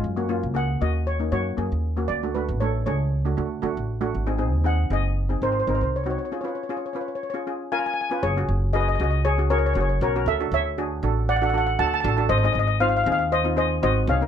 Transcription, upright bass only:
0.04 0.45 F#2 medium
0.43 0.78 C#2 medium
0.81 1.28 D#2 medium
1.32 1.56 F#2 medium
1.58 1.70 F#2 medium
1.72 2.06 D#2 medium
2.09 2.50 D2 medium
2.49 2.83 A1 medium
2.87 3.33 C#2 medium
3.38 3.61 D2 medium
3.63 3.75 D2 medium
3.77 4.11 A1 medium
4.15 4.53 G#1 medium
4.53 4.88 D#2 medium
4.90 5.37 F#1 medium
5.42 5.65 G#1 medium
5.67 5.79 G#1 medium
5.81 6.16 C2 medium
8.23 8.46 F#1 medium
8.49 8.95 F#1 medium
9.00 9.72 C#2 medium
9.75 9.99 F#1 medium
10.01 10.25 B1 loud
10.26 10.50 D2 medium
10.52 10.99 D2 medium
11.03 11.75 A1 medium
11.79 12.03 D2 loud
12.04 12.28 A1 loud
12.29 12.53 G#1 loud
12.55 13.02 G#1 medium
13.06 13.79 D#2 loud
13.83 14.06 G#1 loud
14.07 14.28 C2 loud

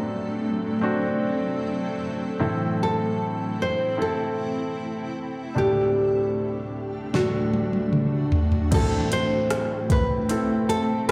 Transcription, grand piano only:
0.00 2.36 F#2 soft
0.00 2.36 F#3 soft
0.00 0.74 C4 medium
0.00 0.75 D4 medium
0.00 0.75 F#4 medium
0.81 2.32 C4 medium
0.81 2.32 D4 medium
0.81 2.33 F#4 medium
2.40 5.52 A2 medium
2.40 5.52 E3 medium
2.40 3.90 C4 medium
2.40 3.90 E4 medium
2.40 3.91 A4 medium
3.97 5.48 C4 medium
3.97 5.48 E4 soft
3.97 5.49 A4 medium
5.55 7.10 D2 soft
5.55 7.10 A2 soft
5.55 7.05 D4 medium
5.55 7.06 G4 medium
5.55 7.06 A4 medium
7.13 8.68 D2 soft
7.13 8.68 A2 soft
7.13 8.64 D4 medium
7.13 8.64 F#4 medium
7.13 8.64 A4 medium
8.71 11.11 A2 soft
8.71 11.11 E3 soft
8.71 10.21 C4 medium
8.71 10.22 E4 medium
8.71 10.22 A4 medium
10.29 11.11 C4 medium
10.29 11.11 E4 soft
10.29 11.11 A4 medium

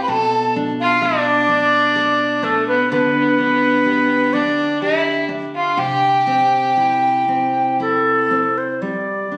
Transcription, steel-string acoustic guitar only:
0.00 0.18 C4 medium
0.08 2.91 B2 medium
0.56 1.48 D4 medium
1.02 1.95 A4 medium
1.49 2.42 D4 medium
1.96 3.85 A4 medium
2.43 3.38 D4 medium
2.92 5.79 D3 medium
3.38 4.33 D4 medium
3.86 4.82 G4 medium
4.34 5.27 D4 medium
4.82 6.77 G4 medium
5.29 5.88 D4 medium
5.77 8.82 C3 medium
6.27 7.27 C4 medium
6.77 7.79 E4 medium
7.28 8.30 C4 medium
7.80 8.92 E4 medium
8.31 8.91 C4 medium
8.82 9.37 G3 medium
9.32 9.37 D4 soft

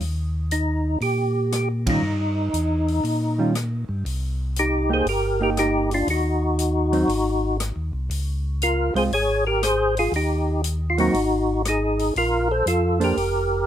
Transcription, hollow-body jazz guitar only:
1.86 2.01 D#3 soft
1.86 2.01 G3 soft
1.86 2.01 C#4 soft
1.86 2.02 F4 soft
3.38 3.53 D#3 medium
3.38 3.53 G3 medium
3.38 3.54 C#4 medium
3.38 3.54 F4 medium
4.90 5.05 A#3 medium
4.90 5.05 D#4 medium
4.90 5.05 G4 medium
5.41 6.05 A#3 medium
5.41 6.05 D#4 medium
5.41 6.05 G4 medium
6.92 7.07 F#3 medium
6.92 7.08 C4 medium
6.92 7.08 D#4 medium
8.95 9.10 G#3 medium
8.95 9.10 C4 medium
8.95 9.11 F4 medium
10.98 11.13 F#3 medium
10.98 11.13 A#3 medium
10.98 11.13 C4 medium
13.00 13.15 A#3 medium
13.00 13.15 D4 medium
13.00 13.16 A4 medium
13.00 13.16 C5 medium

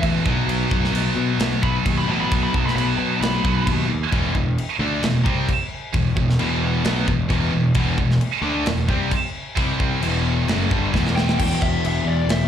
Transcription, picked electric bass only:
0.02 0.18 A1 loud
0.26 0.41 B1 loud
0.47 0.63 B1 loud
0.71 0.86 B1 loud
0.93 1.08 B1 medium
1.16 1.31 B2 medium
1.39 1.54 B1 loud
1.63 1.78 B1 loud
1.85 2.00 D#2 loud
2.08 2.23 A1 loud
2.31 2.46 B1 loud
2.54 2.69 B1 medium
2.76 2.91 B1 loud
2.98 3.13 B2 medium
3.21 3.36 B1 medium
3.44 3.59 B1 loud
3.66 3.81 D#2 loud
3.88 4.04 D#2 medium
4.12 4.33 E1 medium
4.35 4.56 E1 medium
4.79 5.00 D2 loud
5.00 5.23 E1 medium
5.25 5.47 C2 medium
5.94 6.15 E1 medium
6.16 6.37 E1 medium
6.38 6.81 E1 medium
6.84 7.05 B1 medium
7.07 7.28 E1 medium
7.30 7.51 E1 medium
7.52 7.74 E1 medium
7.74 7.96 E1 loud
7.97 8.19 E1 medium
8.42 8.64 D2 loud
8.65 8.87 E1 medium
8.88 9.10 C2 loud
9.57 9.99 C2 loud
10.01 10.44 E1 loud
10.47 10.69 F#1 loud
10.71 10.92 G1 loud
10.93 11.36 E1 loud
11.39 11.54 E1 medium
11.62 11.77 E1 loud
11.83 11.98 E1 loud
12.05 12.21 E2 loud
12.27 12.43 E1 loud

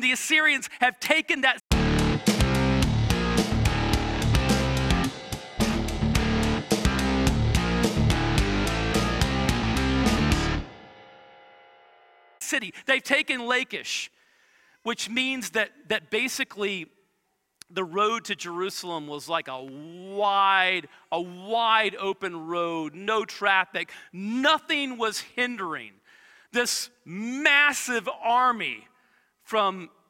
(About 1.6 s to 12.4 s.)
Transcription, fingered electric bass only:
1.73 2.11 D1 loud
2.15 muted fingered electric bass stroke soft
2.41 2.80 C2 loud
2.83 3.09 D1 medium
3.10 3.36 A#1 loud
3.39 muted fingered electric bass stroke soft
3.52 3.65 D1 medium
3.66 4.18 D1 medium
4.23 4.35 D1 medium
4.36 4.87 C2 loud
4.90 5.03 F1 medium
5.05 muted fingered electric bass stroke soft
5.32 muted fingered electric bass stroke soft
5.59 5.72 D1 loud
5.73 5.99 D1 medium
6.01 6.14 D1 medium
6.16 6.54 D1 medium
6.57 muted fingered electric bass stroke soft
6.86 7.24 C2 loud
7.27 7.53 D1 medium
7.55 7.80 A#1 loud
7.83 muted fingered electric bass stroke soft
7.97 8.09 D1 medium
8.11 8.36 D1 loud
8.38 8.64 G1 medium
8.66 8.92 A1 loud
8.95 9.20 A#1 loud
9.22 9.47 C2 loud
9.49 9.61 A#1 medium
9.62 9.75 A1 medium
9.76 10.02 C2 medium
10.05 10.17 D1 loud
10.19 10.31 D2 medium
10.32 10.58 D1 loud

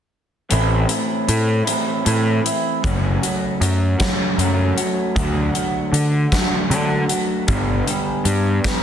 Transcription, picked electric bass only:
0.52 0.84 A1 medium
1.29 1.61 A2 medium
2.06 2.39 A2 medium
2.84 3.17 F#1 medium
3.61 3.94 F#2 medium
4.38 4.71 F#2 medium
5.16 5.49 D2 medium
5.92 6.26 D3 medium
6.70 7.03 D3 medium
7.48 7.81 G1 loud
8.25 8.58 G2 medium

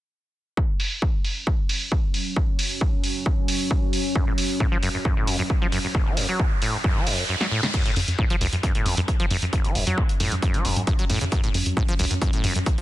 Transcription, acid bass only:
4.16 4.25 F#2 medium
4.27 4.33 A2 medium
4.60 4.67 A2 loud
4.72 4.78 F3 loud
4.83 4.89 F#2 loud
4.94 4.98 F#2 medium
5.05 5.15 F#2 medium
5.17 5.29 A2 medium
5.28 5.37 F2 loud
5.39 5.43 F#2 loud
5.62 5.68 F3 loud
5.72 5.79 F#2 loud
5.84 5.88 F#2 medium
5.95 6.08 F#1 medium
6.06 6.19 F#3 medium
6.17 6.27 F2 loud
6.29 6.41 F#3 medium
6.40 6.46 F#2 medium
6.62 6.75 A2 medium
6.74 6.77 F#2 medium
6.84 6.98 F#2 medium
6.96 7.08 F#3 medium
7.07 7.20 F2 loud
7.18 7.24 F#2 medium
7.29 7.35 F#2 medium
7.41 7.47 F#3 medium
7.51 7.61 A2 loud
7.63 7.67 C#3 loud
7.74 7.83 F#2 medium
7.86 7.91 A2 medium
8.19 8.25 A2 loud
8.30 8.36 F3 loud
8.41 8.47 F#2 loud
8.53 8.56 F#2 medium
8.63 8.73 F#2 medium
8.75 8.87 A2 medium
8.86 8.95 F2 loud
8.97 9.01 F#2 loud
9.20 9.26 F3 loud
9.31 9.37 F#2 loud
9.42 9.46 F#2 medium
9.53 9.66 F#1 medium
9.65 9.77 F#3 medium
9.75 9.85 F2 loud
9.87 9.99 F#3 medium
9.98 10.04 F#2 medium
10.20 10.33 A2 medium
10.32 10.35 F#2 medium
10.42 10.56 F#2 medium
10.54 10.66 F#3 medium
10.65 10.78 F2 loud
10.77 10.82 F#2 medium
10.87 10.94 F#2 medium
10.99 11.05 F#3 medium
11.10 11.19 A2 loud
11.21 11.25 C#3 loud
11.32 11.42 F#2 medium
11.44 11.50 A2 medium
11.77 11.83 A2 loud
11.88 11.94 F3 loud
11.99 12.06 F#2 loud
12.11 12.14 F#2 medium
12.22 12.31 F#2 medium
12.33 12.45 A2 medium
12.44 12.54 F2 loud
12.56 12.59 F#2 loud
12.78 12.82 F3 loud

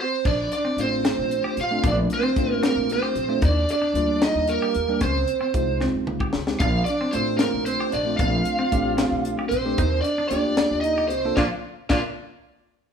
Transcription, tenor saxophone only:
0.03 0.26 C4 medium
0.30 0.53 D4 medium
0.57 0.79 D4 medium
0.83 1.56 C4 medium
1.62 1.85 F4 medium
1.91 2.01 D4 medium
2.18 2.64 C4 medium
2.68 2.90 A#3 medium
2.94 3.41 C4 medium
3.48 3.70 D4 medium
3.72 4.20 D4 medium
4.24 4.48 D#4 medium
4.50 4.99 A#3 medium
5.03 5.78 C4 medium
6.62 6.86 F4 medium
6.89 7.13 D4 medium
7.16 7.39 C4 medium
7.41 7.65 A#3 medium
7.66 7.91 C4 medium
7.91 8.17 D4 medium
8.20 9.48 F4 medium
9.48 9.99 C4 medium
10.03 10.29 D4 medium
10.30 10.80 D4 medium
10.84 11.09 D#4 medium
11.10 11.35 C4 medium
11.38 11.44 D4 loud
11.90 11.97 D4 medium

